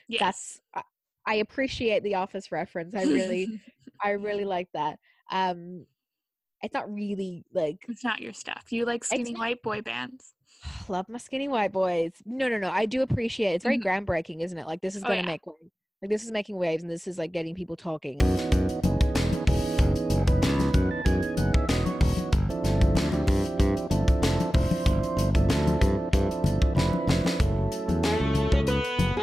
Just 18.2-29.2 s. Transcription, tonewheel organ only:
18.20 18.80 E3 medium
18.20 18.80 B3 medium
18.20 18.80 C#4 medium
18.20 18.80 D#4 medium
18.20 18.80 F#4 medium
18.84 19.44 E3 medium
18.84 19.44 B3 medium
18.84 19.44 C#4 medium
18.84 19.44 D#4 medium
18.84 19.44 G#4 medium
19.48 20.23 E3 medium
19.48 20.23 B3 medium
19.48 20.23 C#4 medium
19.48 20.23 D#4 medium
19.48 20.23 G#4 medium
20.27 21.01 E3 medium
20.27 21.02 B3 medium
20.27 21.02 C#4 medium
20.27 21.02 D#4 medium
20.27 21.02 B4 medium
20.74 20.90 F#5 medium
20.91 21.05 A5 medium
21.05 21.66 E3 medium
21.05 21.65 B3 medium
21.05 21.66 C#4 medium
21.05 21.66 D#4 medium
21.05 21.66 G#4 medium
21.05 21.35 G#5 medium
21.37 21.53 F#5 medium
21.54 21.68 E5 medium
21.69 22.32 E3 medium
21.69 22.32 B3 medium
21.69 22.32 C#4 medium
21.69 22.33 D#4 medium
21.69 22.33 F#4 medium
21.69 21.85 D#5 medium
21.86 22.29 C#5 medium
22.49 23.09 F3 medium
22.49 23.09 C4 medium
22.49 23.09 D4 medium
22.49 23.09 E4 medium
22.49 23.09 A4 medium
23.13 23.87 F3 medium
23.13 23.87 C4 medium
23.13 23.87 D4 medium
23.13 23.87 E4 medium
23.13 23.87 G4 medium
23.90 24.51 F3 medium
23.90 24.51 C4 medium
23.90 24.51 D4 medium
23.90 24.51 E4 medium
23.90 24.51 A4 medium
24.54 25.30 F3 medium
24.54 25.30 C4 medium
24.54 25.30 D4 medium
24.54 25.30 E4 medium
24.54 25.30 C5 loud
25.35 26.09 F3 medium
25.35 26.09 C4 medium
25.35 26.09 D4 medium
25.35 26.09 E4 medium
25.35 26.09 A4 medium
26.13 26.73 F3 medium
26.13 26.73 C4 medium
26.13 26.73 D4 medium
26.13 26.73 E4 medium
26.13 26.73 A4 medium
26.76 27.40 F3 medium
26.76 27.40 C4 medium
26.76 27.40 D4 medium
26.76 27.39 E4 medium
26.76 27.40 B4 medium
27.40 28.60 F#3 medium
27.40 28.60 A3 medium
27.40 28.60 C#4 medium
27.40 28.60 E4 medium
27.40 28.60 A4 medium

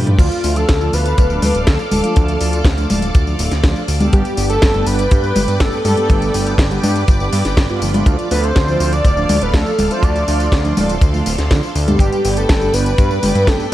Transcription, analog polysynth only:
0.00 0.41 F3 medium
0.00 0.41 A3 medium
0.00 0.41 D4 medium
0.00 0.41 F4 medium
0.44 0.62 F3 loud
0.44 0.62 A3 medium
0.44 0.62 D4 medium
0.44 0.62 F4 loud
0.81 1.10 F3 medium
0.81 1.10 A3 medium
0.81 1.10 D4 medium
0.81 1.10 F4 loud
1.30 1.48 F3 medium
1.30 1.48 A3 medium
1.30 1.48 D4 medium
1.30 1.48 F4 medium
1.67 1.85 F3 medium
1.67 1.85 A3 medium
1.67 1.85 D4 medium
1.67 1.85 F4 medium
2.04 2.38 F3 loud
2.04 2.38 A3 medium
2.04 2.38 D4 medium
2.04 2.38 F4 loud
2.41 2.59 F3 loud
2.41 2.59 A3 medium
2.41 2.59 D4 medium
2.41 2.59 F4 loud
2.77 3.06 F3 medium
2.77 3.06 A3 medium
2.77 3.06 D4 medium
2.77 3.06 F4 loud
3.27 3.45 F3 medium
3.27 3.45 A3 medium
3.27 3.45 D4 medium
3.27 3.45 F4 medium
3.64 3.82 F3 medium
3.64 3.82 A3 medium
3.64 3.82 D4 medium
3.64 3.82 F4 medium
4.00 4.34 G2 loud
4.00 4.34 G3 medium
4.00 4.34 B3 medium
4.00 4.34 D4 medium
4.00 4.34 G4 loud
4.37 4.55 G2 loud
4.37 4.55 G3 medium
4.37 4.55 B3 medium
4.37 4.55 D4 medium
4.37 4.55 G4 loud
4.74 5.03 G2 medium
4.74 5.03 G3 medium
4.74 5.03 B3 medium
4.74 5.03 D4 medium
4.74 5.03 G4 medium
5.23 5.42 G2 medium
5.23 5.42 G3 medium
5.23 5.42 B3 medium
5.23 5.42 D4 medium
5.23 5.42 G4 medium
5.60 5.78 G2 medium
5.60 5.78 G3 medium
5.60 5.78 B3 medium
5.60 5.78 D4 medium
5.60 5.78 G4 medium
5.97 6.31 G2 loud
5.97 6.31 G3 medium
5.97 6.31 B3 medium
5.97 6.31 D4 medium
5.97 6.31 G4 loud
6.34 6.52 G2 loud
6.34 6.52 G3 medium
6.34 6.52 B3 medium
6.34 6.52 D4 medium
6.34 6.52 G4 loud
6.71 7.00 G2 medium
6.71 7.00 G3 medium
6.71 7.00 B3 medium
6.71 7.00 D4 medium
6.71 7.00 G4 loud
7.20 7.38 G2 medium
7.20 7.38 G3 medium
7.20 7.38 B3 medium
7.20 7.38 D4 medium
7.20 7.38 G4 medium
7.69 7.80 G2 loud
7.69 7.80 G3 medium
7.69 7.80 B3 medium
7.69 7.80 D4 medium
7.69 7.80 F4 loud
7.82 8.28 F3 medium
7.82 8.28 A3 medium
7.82 8.28 D4 medium
7.82 8.28 F4 medium
8.31 8.49 F3 loud
8.31 8.49 A3 medium
8.31 8.49 D4 medium
8.31 8.49 F4 loud
8.68 8.97 F3 medium
8.68 8.97 A3 medium
8.68 8.97 D4 medium
8.68 8.97 F4 medium
9.17 9.35 F3 medium
9.17 9.35 A3 medium
9.17 9.35 D4 medium
9.17 9.35 F4 medium
9.54 9.72 F3 medium
9.54 9.72 A3 medium
9.54 9.72 D4 medium
9.54 9.72 F4 medium
9.91 10.25 F3 loud
9.91 10.25 A3 medium
9.91 10.25 D4 medium
9.91 10.25 F4 loud
10.28 10.46 F3 loud
10.28 10.46 A3 medium
10.28 10.46 D4 medium
10.28 10.46 F4 loud
10.64 10.93 F3 medium
10.64 10.93 A3 medium
10.64 10.93 D4 medium
10.64 10.93 F4 loud
11.14 11.32 F3 medium
11.14 11.32 A3 medium
11.14 11.32 D4 medium
11.14 11.32 F4 medium
11.51 11.69 F3 medium
11.51 11.69 A3 medium
11.51 11.69 D4 medium
11.51 11.69 F4 medium
11.88 12.21 G2 loud
11.88 12.21 G3 medium
11.88 12.21 B3 medium
11.88 12.21 D4 medium
11.88 12.21 G4 loud
12.24 12.42 G2 medium
12.24 12.42 G3 medium
12.24 12.42 B3 medium
12.24 12.42 D4 medium
12.24 12.42 G4 loud
12.61 12.90 G2 medium
12.61 12.90 G3 medium
12.61 12.90 B3 medium
12.61 12.90 D4 medium
12.61 12.90 G4 loud
13.10 13.29 G2 medium
13.10 13.29 G3 medium
13.10 13.29 B3 medium
13.10 13.28 D4 medium
13.10 13.29 G4 medium
13.47 13.65 G2 medium
13.47 13.65 G3 medium
13.47 13.65 B3 medium
13.47 13.65 D4 medium
13.47 13.65 G4 medium

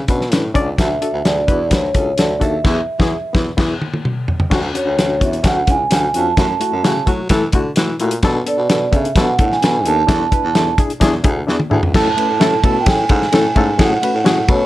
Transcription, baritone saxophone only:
0.09 0.33 B2 medium
0.32 0.50 A2 medium
0.55 0.73 C#2 medium
0.78 0.96 D2 loud
1.13 1.22 D2 medium
1.25 1.43 D2 medium
1.48 1.73 E2 medium
1.71 1.89 D2 medium
1.95 2.13 C#2 medium
2.18 2.36 D2 medium
2.41 2.59 D#2 medium
2.65 2.81 E2 loud
3.00 3.16 E2 medium
3.35 3.51 E2 medium
3.58 3.74 E2 loud
4.51 4.69 D2 loud
4.86 4.95 D2 medium
4.98 5.23 D2 medium
5.21 5.39 E2 medium
5.44 5.62 D2 loud
5.68 5.86 C#2 medium
5.91 6.09 D2 medium
6.14 6.32 F2 medium
6.38 6.55 F#2 loud
6.72 6.81 F#2 loud
6.85 7.02 C#3 medium
7.07 7.25 F#3 medium
7.30 7.48 E3 loud
7.53 7.71 D3 medium
7.77 7.95 E3 medium
8.00 8.18 A#2 medium
8.23 8.41 B2 loud
8.58 8.67 B2 medium
8.69 8.87 B2 medium
8.93 9.11 C#3 medium
9.16 9.34 B2 loud
9.39 9.57 A2 medium
9.63 9.87 B2 medium
9.85 10.03 D#2 loud
10.09 10.27 E2 loud
10.44 10.53 E2 medium
10.56 10.73 E2 medium
11.01 11.19 E2 loud
11.24 11.42 D2 medium
11.48 11.57 E2 loud
11.72 11.80 D2 loud
11.83 11.92 C#2 medium
11.94 12.12 A2 loud
12.29 12.38 A2 medium
12.40 12.58 A2 loud
12.64 12.88 B2 medium
12.87 13.04 A2 loud
13.10 13.28 G#2 loud
13.33 13.51 A2 loud
13.56 13.74 G#2 loud
13.79 13.97 A2 loud
14.14 14.23 A2 loud
14.26 14.44 A2 loud
14.49 14.65 B2 medium

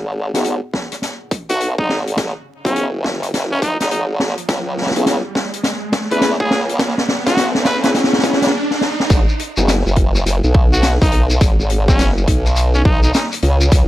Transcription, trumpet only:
1.49 1.70 F#4 medium
1.78 1.99 D#4 medium
2.65 2.86 C#4 medium
3.51 3.60 C#4 medium
3.62 3.77 D#4 medium
3.80 3.87 D#4 medium
3.91 4.03 D#4 medium
6.11 6.32 B4 loud
6.40 6.61 G#4 medium
7.27 7.47 F#4 medium
7.66 7.78 B4 medium
7.84 7.91 B4 medium
10.73 10.93 F#4 medium
11.02 11.22 D#4 loud
11.88 12.09 C#4 medium
12.75 12.83 C#4 medium
12.85 13.00 D#4 loud
13.04 13.10 D#4 medium
13.14 13.26 D#4 medium

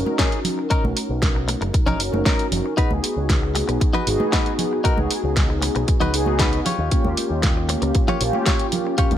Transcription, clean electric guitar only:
0.06 muted clean electric guitar stroke soft
0.19 0.38 C#4 medium
0.19 0.39 D#4 medium
0.19 0.39 G#4 medium
0.58 muted clean electric guitar stroke soft
0.70 0.84 C#4 loud
0.70 0.84 D#4 medium
0.70 0.84 A#4 loud
0.96 muted clean electric guitar stroke soft
1.35 muted clean electric guitar stroke soft
1.48 muted clean electric guitar stroke medium
1.61 muted clean electric guitar stroke medium
1.74 muted clean electric guitar stroke soft
1.86 2.00 C#4 loud
1.86 2.00 D#4 loud
1.86 2.00 A#4 loud
2.13 muted clean electric guitar stroke soft
2.25 2.45 C#4 medium
2.25 2.46 D#4 medium
2.25 2.46 A#4 medium
2.65 muted clean electric guitar stroke soft
2.77 2.91 D#4 loud
2.77 2.91 F#4 medium
2.77 2.91 B4 loud
3.03 muted clean electric guitar stroke soft
3.42 muted clean electric guitar stroke soft
3.55 muted clean electric guitar stroke medium
3.68 muted clean electric guitar stroke medium
3.80 muted clean electric guitar stroke soft
3.93 4.07 D#4 loud
3.93 4.07 F#4 loud
3.93 4.07 B4 loud
4.20 muted clean electric guitar stroke soft
4.32 4.52 D#4 medium
4.32 4.52 F#4 medium
4.32 4.53 B4 medium
4.72 muted clean electric guitar stroke soft
4.84 4.97 D#4 loud
4.84 4.98 F#4 medium
4.84 4.98 A#4 loud
5.10 muted clean electric guitar stroke soft
5.49 muted clean electric guitar stroke soft
5.62 muted clean electric guitar stroke medium
5.75 muted clean electric guitar stroke medium
5.87 muted clean electric guitar stroke soft
6.00 6.14 D#4 loud
6.00 6.14 F#4 loud
6.00 6.14 B4 loud
6.26 muted clean electric guitar stroke soft
6.39 6.59 D#4 medium
6.39 6.59 F#4 medium
6.39 6.60 B4 medium
6.65 7.07 F4 medium
6.65 7.07 G4 medium
6.65 7.08 C#5 medium
7.17 muted clean electric guitar stroke soft
7.56 muted clean electric guitar stroke soft
7.69 muted clean electric guitar stroke medium
7.82 muted clean electric guitar stroke medium
7.95 muted clean electric guitar stroke soft
8.08 8.21 F4 loud
8.08 8.21 G4 loud
8.08 8.21 C#5 loud
8.34 muted clean electric guitar stroke soft
8.46 8.66 F4 medium
8.46 8.66 G4 medium
8.46 8.67 C#5 medium
8.85 muted clean electric guitar stroke soft
8.98 9.11 F4 loud
8.98 9.12 G4 medium
8.98 9.12 C#5 medium

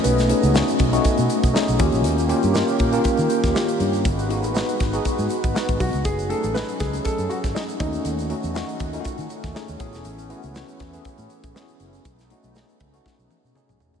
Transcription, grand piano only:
0.04 1.75 B3 medium
5.80 6.03 F#4 medium
6.05 6.31 G#4 loud
6.30 6.56 A4 medium
6.54 6.81 B4 medium
6.80 7.06 G#4 medium
7.05 7.31 A4 medium
7.29 7.35 F#4 medium
7.55 7.60 D#4 medium
7.80 9.26 D#4 medium

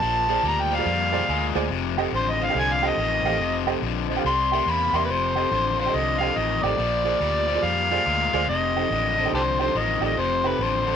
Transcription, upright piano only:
0.29 0.37 F4 medium
0.29 0.37 G#4 medium
0.29 0.37 C5 medium
0.29 0.38 D5 medium
0.70 0.75 C5 soft
0.70 0.76 D5 soft
0.78 0.87 F4 medium
0.78 0.87 G#4 medium
0.78 0.87 C5 medium
0.78 0.87 D5 medium
1.12 1.21 F4 medium
1.12 1.21 G#4 medium
1.12 1.21 C5 medium
1.12 1.21 D5 medium
1.29 1.69 G#5 medium
1.55 1.63 F4 medium
1.55 1.63 G#4 medium
1.55 1.63 C5 medium
1.55 1.64 D5 loud
1.98 2.06 G4 medium
1.98 2.06 A4 medium
1.98 2.06 C5 medium
1.98 2.06 D#5 loud
2.40 2.44 C5 soft
2.40 2.45 F5 soft
2.50 2.57 G4 medium
2.50 2.57 A4 medium
2.50 2.57 C5 medium
2.50 2.57 D#5 medium
2.83 2.90 G4 medium
2.83 2.91 A4 medium
2.83 2.91 C5 medium
2.83 2.91 D#5 medium
3.25 3.33 G4 medium
3.25 3.33 A4 medium
3.25 3.33 C5 medium
3.25 3.33 F5 medium
3.67 3.75 G4 medium
3.67 3.75 A4 medium
3.67 3.75 C5 medium
3.67 3.75 D#5 medium
4.09 4.13 C5 medium
4.09 4.14 D#5 medium
4.17 4.25 G4 medium
4.17 4.25 A4 medium
4.17 4.25 C5 medium
4.17 4.26 F5 medium
4.52 4.60 G4 medium
4.52 4.60 A#4 medium
4.52 4.60 D5 medium
4.52 4.60 E5 medium
4.94 5.02 G4 medium
4.94 5.02 A#4 medium
4.94 5.02 D5 medium
4.94 5.03 E5 medium
5.35 5.44 G4 medium
5.35 5.44 A4 medium
5.35 5.44 C5 medium
5.35 5.44 D#5 medium
5.77 5.82 C5 soft
5.77 5.83 F5 soft
5.86 5.94 G4 medium
5.86 5.94 A4 medium
5.86 5.95 C5 medium
5.86 5.95 D#5 medium
6.20 6.28 G4 medium
6.20 6.29 A4 medium
6.20 6.29 C5 medium
6.20 6.29 D#5 medium
6.64 6.71 G4 medium
6.64 6.71 A4 medium
6.64 6.72 C5 medium
6.64 6.72 D#5 medium
7.05 7.13 F4 medium
7.05 7.13 G#4 medium
7.05 7.13 C5 medium
7.05 7.14 D5 medium
7.47 7.52 C5 medium
7.47 7.53 D5 medium
7.55 7.63 F4 medium
7.55 7.64 G#4 soft
7.55 7.64 C5 medium
7.55 7.64 D5 medium
7.91 7.98 F4 medium
7.91 7.99 G#4 medium
7.91 7.99 C5 medium
7.91 7.99 D5 medium
8.33 8.41 F4 medium
8.33 8.41 G#4 medium
8.33 8.41 C5 medium
8.33 8.41 D5 medium
8.76 8.83 D#4 medium
8.76 8.84 G4 medium
8.76 8.84 A4 medium
8.76 8.84 C5 medium
9.19 9.22 A4 soft
9.19 9.23 C5 soft
9.25 9.33 D#4 medium
9.25 9.33 G4 medium
9.25 9.34 A4 medium
9.25 9.34 C5 medium
9.59 9.67 D#4 medium
9.59 9.68 G4 medium
9.59 9.68 A4 medium
9.59 9.68 C5 medium
10.01 10.09 D#4 medium
10.01 10.10 G4 medium
10.01 10.10 A4 medium
10.01 10.10 D5 medium
10.44 10.52 D#4 medium
10.44 10.52 G4 medium
10.44 10.53 A4 medium
10.44 10.53 C5 medium
10.87 10.91 A4 soft
10.87 10.92 C5 soft

